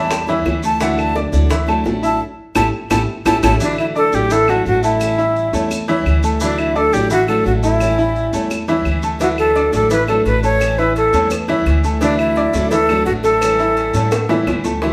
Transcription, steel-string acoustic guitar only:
0.10 muted steel-string acoustic guitar stroke
0.27 G3 C#4 E4
0.45 E3 G3 C#4 E4
0.80 D3 F#3 A3 D4 E4
1.32 F#3 A3 D4 E4
1.50 muted steel-string acoustic guitar stroke
1.67 F#3 A3 D4 E4
1.84 F#3 A3 D4 E4
2.55 A3 C#4 E4
2.90 A3 C#4 E4
3.25 A3 C#4 E4
3.44 A3 C#4 E4
3.61 D3 F#3 A3 D4 E4
4.13 F#3 A3 D4 E4
4.31 muted steel-string acoustic guitar stroke
4.49 F#3 A3 D4 E4
4.66 F#3 A3 D4 E4
5.01 E3 G3 C#4 E4
5.53 G3 C#4 E4
5.70 muted steel-string acoustic guitar stroke
5.88 G3 C#4 E4
6.06 E3 G3 C#4 E4
6.41 D3 F#3 A3 D4 E4
6.92 F#3 A3 D4 E4
7.11 muted steel-string acoustic guitar stroke
7.28 F#3 A3 D4 E4
7.44 F#3 A3 D4 E4
7.80 E3 G3 C#4 E4
8.33 G3 C#4 E4
8.51 muted steel-string acoustic guitar stroke
8.68 G3 C#4 E4
8.85 E3 G3 C#4 E4
9.19 D3 F#3 A3 D4 E4
9.72 F#3 A3 D4 E4
9.90 muted steel-string acoustic guitar stroke
10.07 F#3 A3 D4 E4
10.25 F#3 A3 D4 E4
10.60 E3 G3 C#4 E4
11.13 G3 C#4 E4
11.30 muted steel-string acoustic guitar stroke
11.48 G3 C#4 E4
11.66 E3 G3 C#4 E4
12.01 D3 F#3 A3 D4 E4
12.53 F#3 A3 D4 E4
12.71 muted steel-string acoustic guitar stroke
12.89 F#3 A3 D4 E4
13.07 F#3 A3 D4 E4
13.41 E3 G3 C#4 E4
13.94 G3 C#4 E4
14.12 muted steel-string acoustic guitar stroke
14.29 G3 C#4 E4
14.47 E3 G3 C#4 E4
14.82 D3 F#3 A3 D4 E4

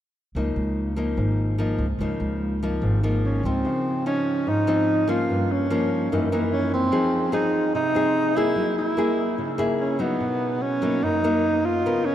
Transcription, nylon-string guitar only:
0.35 C#3 F3 A#3 D#4
0.96 F3 A#3 D#4
1.18 G#2
1.58 F3 A#3 D#4
2.00 C#3 F3 A#3 D#4
2.63 F3 A#3 D#4
2.83 G#2
3.03 F3 A#3 D#4
3.45 F3 C4 D#4
3.65 C#3
4.06 F3 D#4
4.47 G#2
4.67 F3 C4 D#4
5.08 F3 A#3 C#4
5.30 G2
5.70 F3 A#3 C#4
6.12 F#2 E3 A#3 D#4
6.32 E3 A#3 D#4
6.91 F3 C4 D#4 G#4
7.32 C4 D#4 G#4
7.74 C3
7.95 C4 D#4 G#4
8.36 A#3 E4 G#4
8.56 F#3
8.97 A#3 E4 G#4
9.38 C#3
9.58 A#3 E4 G#4
9.99 F#3 D#4
10.20 B2
10.82 F#3 A#3 D#4
11.03 F#2
11.24 F#3 A#3 D#4
11.86 C#3 B3 F4 A#4

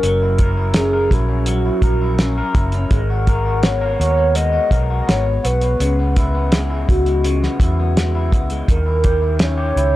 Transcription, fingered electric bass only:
0.03 F#1
1.11 A#1
1.82 A#1
2.55 F#1
2.91 G#1
4.00 D#2
4.71 B1
5.08 G#1
5.45 B1
5.80 C#2
6.89 C#2
7.60 E2
8.33 C#2
8.68 D#2
9.76 C#2

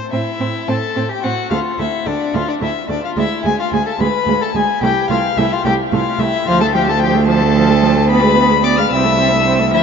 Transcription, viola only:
0.12 C4
0.40 C4
0.68 C4
0.96 C4
1.23 C4
1.51 A3
1.79 A3
2.06 A3
2.34 A3
2.61 A3
2.89 A3
3.16 G#3
3.44 G#3
3.73 G#3
4.00 G#3
4.28 G#3
4.55 G#3
4.83 A3
5.10 A3
5.38 A3
5.65 A3
5.92 A3
6.19 A3
6.47 F3
6.61 A3
6.74 F3
6.88 A3
7.01 F3
7.15 A3
7.28 F3
7.42 A3
7.56 F3
7.69 A3
7.82 F3
7.96 A3
8.09 B3
8.22 G#3
8.35 B3
8.49 G#3
8.63 B3
8.77 G#3
8.91 C4
9.05 A3
9.18 C4
9.32 A3
9.45 C4
9.59 A3
9.73 F3

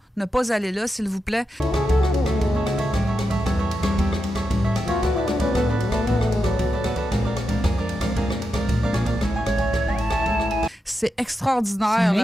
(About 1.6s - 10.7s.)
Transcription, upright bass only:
Already playing: C#2
1.72 C#2
1.89 C#2
2.41 F#1
2.67 C#2
2.93 A1
3.46 E2
3.81 E2
3.98 E2
4.51 A1
4.76 E2
5.03 D2
5.55 A1
5.90 A1
6.07 A1
6.59 D2
6.84 D2
7.12 A#1
7.64 F2
7.99 F2
8.16 F2
8.69 A#1
8.93 A#1
9.21 A1
9.46 A1
9.74 A1
9.87 A1
10.26 A1

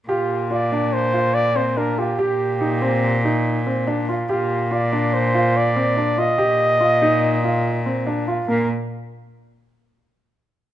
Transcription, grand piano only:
0.09 G4
0.51 F4
0.72 D4
1.13 F4
1.55 C4
1.77 D4
1.98 F4
2.19 G4
2.61 D#4
2.82 C4
3.25 D#4
3.67 C4
3.87 D4
4.09 F4
4.29 G4
4.71 F4
4.93 D4
5.34 F4
5.76 C4
5.97 D4
6.18 F4
6.38 G4
6.80 F4
7.02 D#4
7.44 F4
7.86 C4
8.07 D4
8.28 F4
8.48 A#3

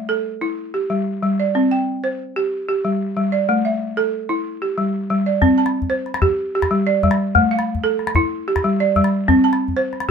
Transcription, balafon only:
Already playing: E5
0.09 A4
0.41 E4
0.74 G4
0.90 G3
1.23 G3
1.40 D5
1.55 C4
1.71 G5
2.04 C5
2.36 G4
2.69 G4
2.85 G3
3.16 G3
3.32 D5
3.49 A3
3.65 E5
3.97 A4
4.29 E4
4.62 G4
4.78 G3
5.10 G3
5.26 D5
5.42 C4
5.58 A5
5.90 C5
6.22 G4
6.55 G4
6.71 G3
6.87 D5
7.03 G3
7.35 A3
7.51 F5
7.84 A4
8.16 E4
8.48 G4
8.64 G3
8.80 D5
8.96 G3
9.28 C4
9.44 A5
9.77 C5

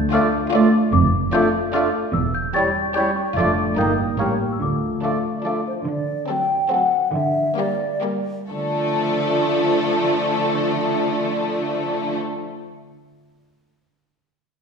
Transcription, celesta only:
0.13 F6
0.93 D6
1.33 G6
1.74 F6
2.13 E6
2.35 G6
2.54 A6
2.96 G6
3.16 C#6
3.37 D6
3.78 G6
3.98 D#6
4.20 F6
4.52 E6
4.62 D6

